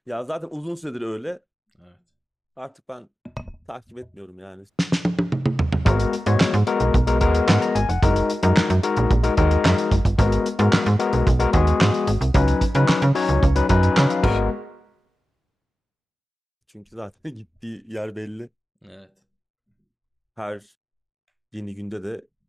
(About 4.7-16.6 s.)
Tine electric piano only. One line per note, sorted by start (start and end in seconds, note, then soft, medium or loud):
5.85 6.14 G#3 medium
5.85 6.14 B3 medium
5.85 6.14 F#4 medium
5.85 6.14 A#4 medium
6.26 6.55 G#3 medium
6.26 6.55 B3 medium
6.26 6.55 F#4 medium
6.26 6.55 C#5 medium
6.67 6.95 G#3 medium
6.67 6.95 B3 medium
6.67 6.96 F#4 medium
6.67 6.96 A#4 loud
7.07 7.17 G#3 medium
7.07 7.17 B3 medium
7.07 7.17 F#4 medium
7.07 7.17 A#4 loud
7.21 7.77 G#3 medium
7.21 7.78 B3 medium
7.21 7.78 F#4 medium
7.21 7.78 A#4 medium
7.48 7.61 F#5 medium
7.62 7.74 A#5 medium
7.75 7.88 G#5 medium
7.89 8.14 F#5 medium
8.02 8.31 G#3 medium
8.02 8.31 D#4 medium
8.02 8.31 F#4 medium
8.02 8.31 A#4 medium
8.43 8.71 G#3 medium
8.43 8.71 D#4 medium
8.43 8.71 F#4 medium
8.43 8.71 A#4 medium
8.83 9.12 G#3 medium
8.83 9.12 D#4 medium
8.83 9.12 F#4 medium
8.83 9.12 A#4 medium
9.23 9.33 G#3 medium
9.23 9.33 D#4 medium
9.23 9.33 F#4 medium
9.23 9.33 A#4 medium
9.37 9.94 G#3 medium
9.37 9.94 D#4 medium
9.37 9.94 F#4 medium
9.37 9.94 A#4 loud
10.18 10.47 G#3 medium
10.18 10.47 B3 medium
10.18 10.47 F#4 medium
10.18 10.47 A#4 medium
10.58 10.87 G#3 medium
10.58 10.87 B3 medium
10.58 10.87 F#4 medium
10.58 10.87 A#4 medium
10.99 11.28 G#3 medium
10.99 11.28 B3 medium
10.99 11.28 F#4 medium
10.99 11.28 A#4 medium
11.39 11.49 G#3 medium
11.39 11.49 B3 medium
11.39 11.50 F#4 medium
11.39 11.50 A#4 loud
11.53 12.10 G#3 medium
11.53 12.10 B3 medium
11.53 12.10 F#4 medium
11.53 12.10 G#4 medium
12.34 12.63 F#3 medium
12.34 12.63 C#4 medium
12.34 12.63 D#4 medium
12.34 12.63 B4 medium
12.75 13.03 F#3 medium
12.75 13.03 C#4 medium
12.75 13.04 D#4 medium
12.75 13.04 B4 medium
13.15 13.44 F#3 medium
13.15 13.44 C#4 medium
13.15 13.44 D#4 medium
13.15 13.44 C#5 loud
13.55 13.65 F#3 medium
13.55 13.65 C#4 medium
13.55 13.65 D#4 medium
13.55 13.66 B4 loud
13.69 14.23 F#3 medium
13.69 14.24 C#4 medium
13.69 14.24 D#4 medium
13.69 14.24 B4 medium
14.10 14.23 F5 medium
14.23 14.49 G#3 medium
14.23 14.49 B3 medium
14.23 14.49 F#4 medium
14.23 14.49 A#4 medium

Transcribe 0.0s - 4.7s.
Ya zaten uzun süredir öyle. Evet. Artık ben takip etmiyorum yani.